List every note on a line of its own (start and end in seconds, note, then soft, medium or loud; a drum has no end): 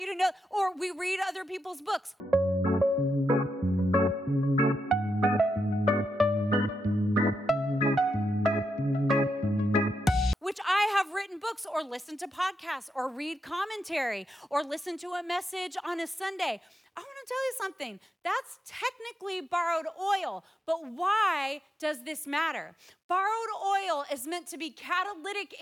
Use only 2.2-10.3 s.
2.33 2.81 F#2 medium
2.33 2.58 C#5 loud
2.64 2.78 A3 medium
2.64 2.78 C#4 medium
2.64 2.78 F#4 medium
2.64 2.78 A4 medium
2.81 2.94 C#5 medium
2.97 3.45 C#3 medium
3.29 3.42 A3 medium
3.29 3.42 C#4 medium
3.29 3.43 F#4 medium
3.29 3.43 G#4 medium
3.29 3.42 B4 medium
3.62 4.10 F#2 medium
3.93 4.07 A3 medium
3.93 4.07 C#4 medium
3.93 4.07 F#4 medium
3.93 4.07 A4 medium
3.93 4.07 C#5 medium
4.27 4.75 C#3 medium
4.58 4.71 A3 medium
4.58 4.71 C#4 medium
4.58 4.72 F#4 medium
4.58 4.72 A4 medium
4.91 5.39 G#2 medium
4.91 5.03 F#5 medium
5.23 5.36 G#3 medium
5.23 5.36 B3 medium
5.23 5.36 D4 medium
5.23 5.37 G#4 medium
5.23 5.36 F#5 medium
5.39 5.52 E5 medium
5.56 6.04 G#2 medium
5.87 6.00 G#3 medium
5.87 6.01 B3 medium
5.87 6.01 D4 medium
5.87 6.01 F#4 medium
5.87 6.00 D5 medium
6.20 6.68 G#2 medium
6.20 6.65 D5 medium
6.52 6.65 G#3 medium
6.52 6.65 B3 medium
6.52 6.65 D4 medium
6.52 6.66 B4 medium
6.85 7.33 G#2 medium
7.16 7.29 G#3 medium
7.16 7.30 B3 medium
7.16 7.30 D4 medium
7.16 7.30 E4 medium
7.49 7.97 C#3 medium
7.49 7.74 E5 loud
7.81 7.94 G#3 medium
7.81 7.94 C#4 medium
7.81 7.94 E4 medium
7.81 7.95 G#4 medium
7.97 8.10 F#5 medium
8.14 8.62 G#2 medium
8.45 8.58 G#3 medium
8.45 8.59 C#4 medium
8.45 8.59 E4 medium
8.45 8.59 G#4 medium
8.45 8.58 E5 medium
8.78 9.26 C#3 medium
9.10 9.23 G#3 medium
9.10 9.23 C#4 medium
9.10 9.23 E4 medium
9.10 9.24 G#4 medium
9.10 9.23 C#5 medium
9.43 9.91 G#2 medium
9.74 9.87 G#3 medium
9.74 9.88 C#4 medium
9.74 9.88 E4 medium
9.74 9.88 G#4 medium
10.07 10.33 B1 loud
10.07 10.20 F#5 loud
10.07 kick loud
10.07 closed hi-hat medium
10.07 crash medium